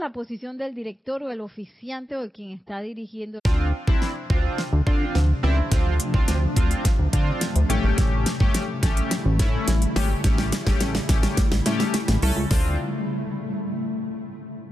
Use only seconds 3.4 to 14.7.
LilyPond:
<<
  \new Staff \with { instrumentName = "Analog polysynth" } { \time 4/4 \key a \minor \tempo 4 = 106 <c' d' f'>8 r16 <c' d' e'>8 r16 <c' d' f'>8 r8 <c' d' f'>8 r8 <c' d' e'>16 r16 | <c' d' f'>8 r16 <c' d' f'>8 r16 <c' d' f'>8 r8 <c' d' f'>8 r8 <a cis' g'>8~ | <a cis' g'>8 r16 <a cis' g'>8 r16 <a cis' g'>8 r8 <a cis' e'>8 r8 <a cis' g'>16 r16 | <a cis' g'>8 r16 <a cis' g'>8 r16 <a cis' g'>8 r8 <a cis' g'>8 r8 <a cis' a'>16 r16 |
<c' d' f'>8 r2. r8 | }
  \new Staff \with { instrumentName = "Ambient pad" } { \clef bass \time 4/4 \key a \minor << { <c f d'>1~ | <c f d'>2.~ <c f d'>8 <cis g e'>8~ | <cis g e'>1~ | <cis g e'>1 |
r1 | } \\ { a1~ | a1~ | a1~ | a1 |
r1 | } >> }
  \new Staff \with { instrumentName = "Analog synth bass" } { \clef bass \time 4/4 \key a \minor d,8. c,16 r8 d,8 r16 d,16 d8 d,8 cis,8 | d,8. c,16 d,8 d,8 r16 d,16 d8 r16 d,16 a,,16 gis,,16 | a,,8. g,,16 r8 a,,8 r16 a,,16 a,8 a,,8 gis,,8 | a,,8. g,,16 a,,8 a,,8 r16 a,,16 a,8 r16 a,,16 c,16 cis,16 |
d,8 r2. r8 | }
  \new DrumStaff \with { instrumentName = "Drums" } \drummode { \time 4/4 <bd sn>8. bd16 sn8 bd8 sn8 bd8 sn4 | <hh bd sn>8 hh16 bd16 <hh sn>8 <hh bd>16 hh16 <hh bd sn>8 <hh bd>8 <hh sn>16 hh16 hh8 | <hh bd sn>8 <hh sn>16 bd16 <hh sn>8 <hh bd sn>16 hh16 <hh sn>8 <hh bd sn>8 <hh sn>16 hh16 <hho sn>8 | <hh bd sn>16 sn16 <hh sn>16 <bd sn>16 <hh sn>16 sn16 <hh bd sn>16 <hh sn>16 <hh bd sn>16 sn16 <hh sn>16 sn16 <hh sn>16 <hh sn>16 hho8 |
<hho bd sn>4 r4 r4 r4 | }
>>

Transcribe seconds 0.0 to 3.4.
la posición del director o el oficiante o quien está dirigiendo